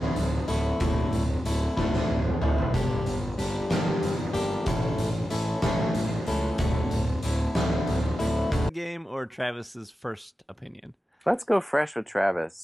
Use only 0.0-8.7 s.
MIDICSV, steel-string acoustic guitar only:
0, 0, Header, 1, 2, 480
1, 0, Start_track
1, 0, Tempo, 642398
1, 607, Time_signature, 6, 3, 24, 8
1, 6497, End_track
2, 0, Start_track
2, 0, Title_t, "Steel-string acoustic guitar"
2, 0, Program_c, 0, 25
2, 0, Note_on_c, 0, 45, 71
2, 0, Note_on_c, 0, 50, 72
2, 0, Note_on_c, 0, 57, 71
2, 0, Note_on_c, 0, 64, 75
2, 196, Note_off_c, 0, 64, 0
2, 197, Note_off_c, 0, 57, 0
2, 198, Note_off_c, 0, 50, 0
2, 201, Note_off_c, 0, 45, 0
2, 359, Note_on_c, 0, 64, 72
2, 363, Note_on_c, 0, 57, 73
2, 366, Note_on_c, 0, 50, 59
2, 368, Note_on_c, 0, 45, 63
2, 591, Note_off_c, 0, 45, 0
2, 595, Note_off_c, 0, 50, 0
2, 597, Note_off_c, 0, 64, 0
2, 599, Note_off_c, 0, 57, 0
2, 600, Note_on_c, 0, 45, 78
2, 604, Note_on_c, 0, 50, 81
2, 606, Note_on_c, 0, 64, 78
2, 608, Note_on_c, 0, 57, 89
2, 916, Note_off_c, 0, 45, 0
2, 918, Note_off_c, 0, 50, 0
2, 919, Note_off_c, 0, 64, 0
2, 920, Note_off_c, 0, 57, 0
2, 1082, Note_on_c, 0, 45, 62
2, 1087, Note_on_c, 0, 50, 70
2, 1087, Note_on_c, 0, 57, 64
2, 1091, Note_on_c, 0, 64, 68
2, 1311, Note_off_c, 0, 64, 0
2, 1312, Note_off_c, 0, 57, 0
2, 1315, Note_off_c, 0, 50, 0
2, 1319, Note_off_c, 0, 45, 0
2, 1320, Note_on_c, 0, 64, 85
2, 1321, Note_on_c, 0, 57, 69
2, 1324, Note_on_c, 0, 50, 71
2, 1328, Note_on_c, 0, 45, 63
2, 1636, Note_off_c, 0, 64, 0
2, 1637, Note_off_c, 0, 57, 0
2, 1638, Note_off_c, 0, 50, 0
2, 1640, Note_off_c, 0, 45, 0
2, 1804, Note_on_c, 0, 64, 66
2, 1809, Note_on_c, 0, 57, 63
2, 1811, Note_on_c, 0, 50, 68
2, 1813, Note_on_c, 0, 45, 59
2, 2042, Note_off_c, 0, 50, 0
2, 2044, Note_off_c, 0, 57, 0
2, 2045, Note_on_c, 0, 55, 76
2, 2046, Note_off_c, 0, 64, 0
2, 2047, Note_on_c, 0, 58, 80
2, 2048, Note_on_c, 0, 62, 78
2, 2051, Note_off_c, 0, 45, 0
2, 2052, Note_on_c, 0, 67, 87
2, 2358, Note_off_c, 0, 55, 0
2, 2360, Note_off_c, 0, 58, 0
2, 2360, Note_off_c, 0, 62, 0
2, 2362, Note_off_c, 0, 67, 0
2, 2523, Note_on_c, 0, 55, 66
2, 2525, Note_on_c, 0, 58, 70
2, 2531, Note_on_c, 0, 62, 63
2, 2531, Note_on_c, 0, 67, 78
2, 2755, Note_off_c, 0, 67, 0
2, 2759, Note_off_c, 0, 62, 0
2, 2762, Note_off_c, 0, 55, 0
2, 2762, Note_off_c, 0, 58, 0
2, 2764, Note_on_c, 0, 67, 77
2, 2768, Note_on_c, 0, 62, 74
2, 2771, Note_on_c, 0, 55, 60
2, 2771, Note_on_c, 0, 58, 63
2, 3078, Note_off_c, 0, 67, 0
2, 3080, Note_off_c, 0, 62, 0
2, 3081, Note_off_c, 0, 55, 0
2, 3081, Note_off_c, 0, 58, 0
2, 3238, Note_on_c, 0, 67, 78
2, 3242, Note_on_c, 0, 62, 73
2, 3244, Note_on_c, 0, 58, 70
2, 3247, Note_on_c, 0, 55, 66
2, 3478, Note_off_c, 0, 55, 0
2, 3481, Note_on_c, 0, 57, 83
2, 3483, Note_off_c, 0, 67, 0
2, 3484, Note_off_c, 0, 58, 0
2, 3484, Note_off_c, 0, 62, 0
2, 3487, Note_on_c, 0, 61, 73
2, 3487, Note_on_c, 0, 64, 76
2, 3492, Note_on_c, 0, 69, 91
2, 3796, Note_off_c, 0, 57, 0
2, 3799, Note_off_c, 0, 61, 0
2, 3799, Note_off_c, 0, 64, 0
2, 3802, Note_off_c, 0, 69, 0
2, 3962, Note_on_c, 0, 57, 65
2, 3964, Note_on_c, 0, 61, 70
2, 3966, Note_on_c, 0, 64, 71
2, 3969, Note_on_c, 0, 69, 76
2, 4194, Note_off_c, 0, 69, 0
2, 4195, Note_off_c, 0, 64, 0
2, 4196, Note_off_c, 0, 61, 0
2, 4201, Note_off_c, 0, 57, 0
2, 4203, Note_on_c, 0, 69, 89
2, 4204, Note_on_c, 0, 64, 83
2, 4205, Note_on_c, 0, 61, 68
2, 4210, Note_on_c, 0, 57, 73
2, 4517, Note_off_c, 0, 64, 0
2, 4517, Note_off_c, 0, 69, 0
2, 4518, Note_off_c, 0, 61, 0
2, 4520, Note_off_c, 0, 57, 0
2, 4688, Note_on_c, 0, 69, 73
2, 4691, Note_on_c, 0, 64, 68
2, 4693, Note_on_c, 0, 57, 60
2, 4694, Note_on_c, 0, 61, 60
2, 4923, Note_off_c, 0, 57, 0
2, 4925, Note_off_c, 0, 64, 0
2, 4925, Note_on_c, 0, 45, 74
2, 4927, Note_off_c, 0, 69, 0
2, 4929, Note_off_c, 0, 61, 0
2, 4929, Note_on_c, 0, 50, 75
2, 4932, Note_on_c, 0, 57, 81
2, 4934, Note_on_c, 0, 64, 90
2, 5238, Note_off_c, 0, 45, 0
2, 5240, Note_off_c, 0, 50, 0
2, 5241, Note_off_c, 0, 57, 0
2, 5242, Note_off_c, 0, 64, 0
2, 5405, Note_on_c, 0, 45, 65
2, 5409, Note_on_c, 0, 50, 73
2, 5411, Note_on_c, 0, 57, 68
2, 5413, Note_on_c, 0, 64, 74
2, 5633, Note_off_c, 0, 64, 0
2, 5638, Note_off_c, 0, 57, 0
2, 5639, Note_off_c, 0, 50, 0
2, 5642, Note_on_c, 0, 64, 82
2, 5643, Note_off_c, 0, 45, 0
2, 5647, Note_on_c, 0, 57, 78
2, 5648, Note_on_c, 0, 50, 81
2, 5652, Note_on_c, 0, 45, 65
2, 5956, Note_off_c, 0, 64, 0
2, 5958, Note_off_c, 0, 57, 0
2, 5959, Note_off_c, 0, 50, 0
2, 5961, Note_off_c, 0, 45, 0
2, 6119, Note_on_c, 0, 64, 74
2, 6121, Note_on_c, 0, 50, 70
2, 6123, Note_on_c, 0, 57, 70
2, 6126, Note_on_c, 0, 45, 61
2, 6350, Note_off_c, 0, 45, 0
2, 6354, Note_off_c, 0, 50, 0
2, 6356, Note_off_c, 0, 57, 0
2, 6359, Note_off_c, 0, 64, 0
2, 6359, Note_on_c, 0, 45, 69
2, 6363, Note_on_c, 0, 50, 80
2, 6365, Note_on_c, 0, 57, 74
2, 6368, Note_on_c, 0, 64, 79
2, 6497, Note_off_c, 0, 45, 0
2, 6497, Note_off_c, 0, 50, 0
2, 6497, Note_off_c, 0, 57, 0
2, 6497, Note_off_c, 0, 64, 0
2, 6497, End_track
0, 0, End_of_file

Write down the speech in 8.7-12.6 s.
game, or Travis's first opinion? Let's go fresh with Travis.